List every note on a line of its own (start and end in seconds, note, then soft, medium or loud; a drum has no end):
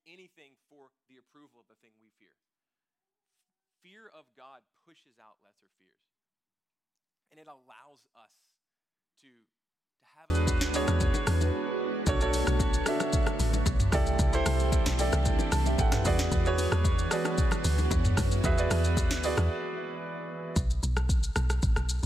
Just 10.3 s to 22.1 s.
10.30 10.63 E2 loud
10.30 12.03 E3 medium
10.30 12.03 G#3 medium
10.30 13.89 B3 medium
10.30 10.74 D4 loud
10.30 12.03 D4 medium
10.30 10.75 F#4 medium
10.30 13.89 F#4 medium
10.30 10.75 G#4 medium
10.30 12.08 B4 loud
10.30 10.76 C#5 loud
10.35 shaker medium
10.47 kick loud
10.47 high bongo medium
10.47 shaker medium
10.61 10.85 D2 loud
10.61 snare medium
10.61 shaker medium
10.74 11.59 D4 medium
10.74 11.59 F#4 medium
10.74 11.60 G#4 medium
10.74 11.60 C#5 loud
10.74 open hi-hat soft
10.74 shaker medium
10.88 11.11 E2 medium
10.88 cross-stick medium
10.88 low bongo medium
10.88 shaker medium
11.00 kick loud
11.00 low conga medium
11.00 shaker medium
11.14 low bongo medium
11.14 shaker medium
11.27 11.51 E2 medium
11.27 cross-stick loud
11.27 open hi-hat medium
11.27 shaker medium
11.41 low bongo medium
11.41 shaker medium
12.07 12.43 B1 loud
12.07 13.91 D3 medium
12.07 16.01 A3 medium
12.07 12.18 D4 loud
12.07 12.18 F#4 medium
12.07 12.18 A4 medium
12.07 13.91 C#5 medium
12.07 12.19 C#5 loud
12.07 kick loud
12.07 low conga medium
12.07 shaker loud
12.20 12.74 D4 loud
12.20 12.74 F#4 medium
12.20 12.74 A4 medium
12.20 12.74 C#5 loud
12.20 shaker medium
12.33 open hi-hat medium
12.33 low bongo medium
12.33 shaker loud
12.47 12.82 B1 loud
12.47 cross-stick medium
12.47 shaker medium
12.60 kick loud
12.60 high bongo medium
12.60 shaker medium
12.74 shaker medium
12.86 13.72 D4 medium
12.86 13.72 F#4 medium
12.86 13.72 A4 medium
12.86 13.72 E5 loud
12.86 cross-stick loud
12.86 open hi-hat soft
12.86 shaker medium
13.00 cross-stick medium
13.00 low bongo medium
13.00 shaker medium
13.13 kick loud
13.13 low conga medium
13.13 shaker medium
13.26 cross-stick medium
13.26 low bongo medium
13.26 shaker medium
13.39 13.63 A1 loud
13.39 open hi-hat medium
13.39 shaker medium
13.53 low bongo medium
13.53 shaker medium
13.66 13.90 B1 loud
13.66 kick medium
13.66 high bongo medium
13.66 shaker medium
13.80 mid tom medium
13.80 shaker medium
13.92 14.16 C2 loud
13.92 20.52 E3 medium
13.92 16.03 C4 medium
13.92 16.03 D4 medium
13.92 14.25 E4 loud
13.92 16.03 G4 medium
13.92 14.25 G4 medium
13.92 14.25 A4 medium
13.92 14.25 D5 loud
13.92 kick loud
13.92 cross-stick medium
13.92 open hi-hat medium
13.92 low conga medium
13.92 shaker medium
14.06 shaker medium
14.19 14.43 C2 loud
14.19 kick loud
14.19 low conga medium
14.19 shaker loud
14.33 14.86 E4 loud
14.33 14.86 G4 medium
14.33 14.87 A4 medium
14.33 14.87 C5 loud
14.33 shaker medium
14.46 14.82 C2 loud
14.46 cross-stick loud
14.46 open hi-hat medium
14.46 low bongo medium
14.46 shaker loud
14.60 shaker medium
14.72 kick loud
14.72 high bongo medium
14.72 shaker medium
14.86 15.10 B1 medium
14.86 snare medium
14.86 shaker medium
14.99 15.84 E4 medium
14.99 15.26 G4 medium
14.99 15.26 A4 medium
14.99 15.26 D5 loud
14.99 open hi-hat soft
14.99 shaker medium
15.13 15.36 C2 medium
15.13 cross-stick medium
15.13 low bongo medium
15.13 shaker medium
15.25 kick loud
15.25 low conga medium
15.25 shaker medium
15.39 low bongo medium
15.39 shaker medium
15.52 15.76 C2 loud
15.52 15.77 A5 medium
15.52 cross-stick medium
15.52 open hi-hat medium
15.52 shaker medium
15.66 15.79 G4 medium
15.66 15.78 E5 medium
15.66 low bongo medium
15.66 shaker medium
15.78 16.02 A1 loud
15.78 15.92 A4 medium
15.78 15.92 F#5 medium
15.78 15.92 G5 medium
15.78 kick medium
15.78 high bongo medium
15.78 shaker medium
15.92 16.05 B4 medium
15.92 16.18 G5 medium
15.92 cross-stick medium
15.92 snare medium
15.92 mid tom medium
15.92 shaker medium
16.05 16.29 E2 loud
16.05 20.52 G#3 medium
16.05 20.52 B3 medium
16.05 18.15 D4 medium
16.05 20.52 F#4 medium
16.05 16.37 F#4 loud
16.05 16.37 G#4 medium
16.05 16.38 B4 medium
16.05 16.38 D5 loud
16.05 16.30 F#5 medium
16.05 kick medium
16.05 open hi-hat medium
16.05 low conga medium
16.05 shaker medium
16.19 snare medium
16.19 shaker medium
16.31 16.67 E2 loud
16.31 kick loud
16.31 low conga medium
16.31 shaker loud
16.45 16.98 F#4 medium
16.45 16.99 G#4 medium
16.45 16.99 B4 medium
16.45 16.99 C#5 loud
16.45 shaker medium
16.58 open hi-hat medium
16.58 low bongo medium
16.58 shaker loud
16.72 17.07 E2 loud
16.72 cross-stick loud
16.72 shaker medium
16.84 kick loud
16.84 high bongo medium
16.84 shaker medium
16.99 shaker medium
17.11 17.96 F#4 medium
17.11 17.97 G#4 medium
17.11 17.97 B4 medium
17.11 17.97 D5 loud
17.11 cross-stick loud
17.11 open hi-hat soft
17.11 shaker medium
17.25 cross-stick medium
17.25 low bongo medium
17.25 shaker medium
17.38 kick loud
17.38 low conga medium
17.38 shaker medium
17.51 cross-stick medium
17.51 low bongo medium
17.51 shaker medium
17.64 17.88 D2 medium
17.64 open hi-hat medium
17.64 shaker medium
17.78 low bongo medium
17.78 shaker medium
17.91 18.14 E2 loud
17.91 kick medium
17.91 high bongo medium
17.91 shaker medium
18.05 mid tom medium
18.05 shaker medium
18.17 18.41 F#2 medium
18.17 20.54 E4 medium
18.17 kick loud
18.17 cross-stick medium
18.17 open hi-hat medium
18.17 low conga medium
18.17 shaker medium
18.31 shaker medium
18.44 18.68 E2 loud
18.44 18.55 F#4 loud
18.44 18.55 G#4 medium
18.44 18.56 B4 medium
18.44 18.56 E5 loud
18.44 kick loud
18.44 low conga medium
18.44 shaker loud
18.58 19.11 F#4 loud
18.58 19.11 G#4 medium
18.58 19.11 B4 medium
18.58 19.12 D5 loud
18.58 shaker medium
18.70 19.12 E2 loud
18.70 cross-stick loud
18.70 open hi-hat medium
18.70 low bongo medium
18.70 shaker medium
18.84 shaker medium
18.97 kick medium
18.97 high bongo medium
18.97 shaker medium
19.11 19.34 D2 medium
19.11 snare medium
19.11 shaker medium
19.24 20.09 F#4 medium
19.24 20.09 G#4 medium
19.24 20.09 B4 medium
19.24 20.10 D5 loud
19.24 open hi-hat soft
19.24 shaker medium
19.37 19.49 E2 medium
19.37 cross-stick medium
19.37 low bongo medium
19.37 shaker medium
20.56 20.80 B1 loud
20.56 kick loud
20.56 shaker medium
20.70 shaker medium
20.83 21.30 B1 loud
20.83 shaker medium
20.97 cross-stick medium
20.97 shaker soft
21.09 kick loud
21.09 shaker medium
21.23 shaker medium
21.36 21.60 B1 loud
21.36 cross-stick loud
21.36 shaker medium
21.50 cross-stick medium
21.50 shaker medium
21.63 21.75 A1 loud
21.63 kick loud
21.63 shaker medium
21.76 22.00 B1 medium
21.76 cross-stick medium
21.76 shaker medium
21.89 shaker medium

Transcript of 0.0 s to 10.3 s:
anything for the approval of the thing we fear. Fear of God pushes out lesser fears. And it allows us to, to have